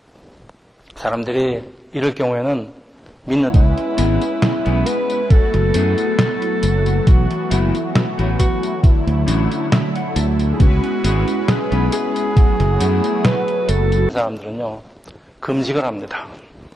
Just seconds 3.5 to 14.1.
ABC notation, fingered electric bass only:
X:1
M:4/4
L:1/16
Q:"Swing 16ths" 1/4=68
K:F#m
V:1 name="Fingered electric bass" clef=bass
C,, z G,,, z2 B,,, z3 F,,, F,, z3 F,,,2 | B,,, z F,,, z2 A,,, z3 D,, A,,, z3 D,,2 | C,, z G,,, z2 B,,, z3 F,,, F,, z3 F,,,2 |]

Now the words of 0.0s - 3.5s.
사람들이 이럴 경우에는 믿는